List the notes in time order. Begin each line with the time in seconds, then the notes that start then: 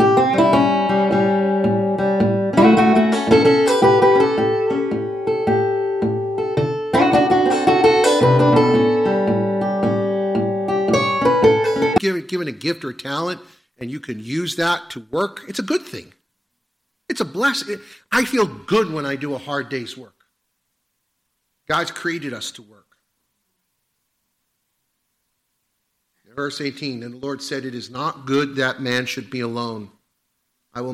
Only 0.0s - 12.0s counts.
0.00 A2 G4
0.17 C4
0.33 G3
0.38 E4
0.53 A2 C#4
0.89 G3
1.11 A2 G3
1.64 A2
1.98 G3
2.20 A2
2.53 C#4
2.57 A3 F#4
2.73 A2 A3
2.78 F#4
2.95 A3 F#4
3.12 C#4 A4
3.27 A2 C#4
3.32 A4
3.45 C#4 A4
3.66 G4 B4
3.82 A2 G4 B4
4.02 G4 B4
4.15 C#4
4.20 A4
4.38 A2 G4
4.70 C#4
4.91 A2
5.27 A4
5.47 A2 G4
6.02 A2
6.38 A4
6.57 D3 A4
6.93 D4 F#4
7.12 D3 D4 F#4
7.30 D4 F#4
7.45 C4
7.50 F#4 A4
7.67 D3 F#4 A4
7.84 F#4 A4
8.04 D4 B4
8.21 C3 D4 B4
8.39 D4 B4
8.52 B2 A4
8.74 A2 C#4
9.05 G3
9.27 A2
9.61 G4
9.83 A2 C#4
10.35 A2
10.68 G4
10.88 A2
10.93 C#5
11.21 C#4 B4
11.42 A2 A4
11.64 B4
11.76 C#4
11.82 A4